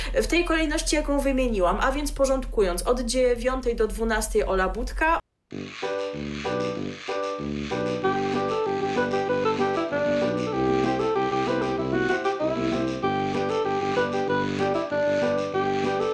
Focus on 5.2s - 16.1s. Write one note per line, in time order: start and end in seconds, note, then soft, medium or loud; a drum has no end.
5.51 5.63 G1 medium
5.51 long guiro medium
5.82 6.04 D4 medium
5.82 6.04 G4 medium
5.82 6.04 B4 medium
5.82 short guiro medium
5.98 short guiro medium
6.13 6.38 D2 medium
6.13 long guiro medium
6.44 6.70 B1 medium
6.44 6.66 D4 medium
6.44 6.67 G4 medium
6.44 6.67 B4 medium
6.44 short guiro medium
6.60 short guiro medium
6.75 6.88 G1 medium
6.75 long guiro medium
7.07 7.30 D4 medium
7.07 7.30 G4 medium
7.07 7.30 B4 medium
7.07 short guiro medium
7.23 short guiro medium
7.39 7.64 D2 medium
7.39 long guiro medium
7.70 7.95 B1 medium
7.70 7.92 D4 medium
7.70 7.93 G4 medium
7.70 7.93 B4 medium
7.70 short guiro medium
7.86 short guiro medium
8.01 8.52 G1 loud
8.01 8.32 G4 medium
8.01 high conga soft
8.01 long guiro medium
8.33 8.55 D4 medium
8.33 8.55 G4 medium
8.33 8.49 G4 medium
8.33 8.55 B4 medium
8.33 high conga medium
8.33 short guiro medium
8.48 8.68 A4 medium
8.48 short guiro medium
8.64 8.77 G1 medium
8.64 8.81 G4 medium
8.64 high conga soft
8.64 long guiro medium
8.80 8.92 G1 medium
8.80 8.95 G4 medium
8.80 high conga medium
8.95 9.21 G1 medium
8.95 9.17 D4 medium
8.95 9.18 G4 medium
8.95 9.18 B4 medium
8.95 9.04 B4 medium
8.95 high conga medium
8.95 short guiro medium
9.11 9.27 G4 medium
9.11 short guiro medium
9.27 9.77 G1 loud
9.27 9.43 B4 loud
9.27 high conga soft
9.27 long guiro medium
9.45 9.51 A4 medium
9.58 9.80 D4 medium
9.58 9.80 G4 medium
9.58 9.74 G4 medium
9.58 9.81 B4 medium
9.58 high conga medium
9.58 short guiro medium
9.74 9.83 E4 medium
9.74 short guiro medium
9.89 10.02 G1 medium
9.89 10.34 D4 medium
9.89 high conga soft
9.89 long guiro medium
10.05 10.18 G1 medium
10.05 high conga medium
10.21 10.46 B1 medium
10.21 10.43 D4 medium
10.21 10.43 G4 medium
10.21 10.43 B4 medium
10.21 high conga medium
10.21 short guiro medium
10.37 short guiro medium
10.46 10.54 A4 medium
10.52 11.03 C2 loud
10.52 10.84 G4 medium
10.52 high conga soft
10.52 long guiro medium
10.68 high conga medium
10.84 11.06 E4 medium
10.84 11.06 G4 medium
10.84 11.01 G4 medium
10.84 11.06 C5 medium
10.84 high conga medium
10.84 short guiro medium
10.99 11.15 A4 medium
10.99 short guiro medium
11.15 11.27 C2 medium
11.15 11.30 G4 medium
11.15 high conga soft
11.15 long guiro medium
11.31 11.43 C2 medium
11.31 11.49 G4 medium
11.46 11.72 C2 medium
11.46 11.68 E4 medium
11.46 11.68 G4 medium
11.46 11.63 B4 medium
11.46 11.69 C5 medium
11.46 high conga medium
11.46 short guiro medium
11.62 11.77 G4 medium
11.62 short guiro medium
11.77 12.06 C2 loud
11.77 11.95 E4 medium
11.77 high conga soft
11.77 long guiro medium
11.93 12.09 F#4 medium
11.93 high conga medium
12.09 12.31 E4 medium
12.09 12.16 F#4 medium
12.09 12.31 G4 medium
12.09 12.31 C5 medium
12.09 high conga medium
12.09 short guiro medium
12.24 12.32 G4 medium
12.24 short guiro medium
12.40 12.53 C2 medium
12.40 12.83 E4 medium
12.40 high conga soft
12.40 long guiro medium
12.55 12.68 C2 medium
12.55 high conga medium
12.71 12.96 C2 medium
12.71 12.93 E4 medium
12.71 12.94 G4 medium
12.71 12.94 C5 medium
12.71 high conga medium
12.71 short guiro medium
12.87 short guiro medium
13.02 13.53 G1 loud
13.02 13.32 G4 medium
13.02 high conga soft
13.02 long guiro medium
13.33 13.56 D4 medium
13.33 13.56 G4 medium
13.33 13.51 G4 medium
13.33 13.56 B4 medium
13.33 high conga medium
13.33 short guiro medium
13.49 13.65 A4 medium
13.49 short guiro medium
13.64 13.77 G1 medium
13.64 13.80 G4 medium
13.64 high conga soft
13.64 long guiro medium
13.80 13.93 G1 medium
13.80 13.96 G4 medium
13.96 14.21 G1 medium
13.96 14.18 D4 medium
13.96 14.19 G4 medium
13.96 14.03 B4 medium
13.96 14.19 B4 medium
13.96 high conga medium
13.96 short guiro medium
14.12 14.27 G4 medium
14.12 short guiro medium
14.27 14.77 G1 loud
14.27 14.43 B4 medium
14.27 high conga soft
14.27 long guiro medium
14.58 14.81 D4 medium
14.58 14.74 G4 medium
14.58 14.81 G4 medium
14.58 14.81 D5 medium
14.58 high conga medium
14.58 short guiro medium
14.74 14.82 E4 medium
14.74 short guiro medium
14.90 15.02 G1 medium
14.90 15.34 D4 medium
14.90 high conga soft
14.90 long guiro medium
15.05 15.18 G1 medium
15.21 15.46 G1 medium
15.21 15.43 D4 medium
15.21 15.44 G4 medium
15.21 15.44 B4 medium
15.21 high conga medium
15.21 short guiro medium
15.38 short guiro medium
15.52 16.02 G1 loud
15.52 15.82 G4 medium
15.52 high conga soft
15.52 long guiro medium
15.84 16.06 D4 medium
15.84 16.06 G4 medium
15.84 16.02 G4 medium
15.84 16.07 B4 medium
15.84 high conga medium
15.84 short guiro medium
16.00 16.13 A4 medium
16.00 short guiro medium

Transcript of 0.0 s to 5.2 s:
w tej kolejności, jaką wymieniłam, a więc porządkując od 9 do 12 12 Ola Budka,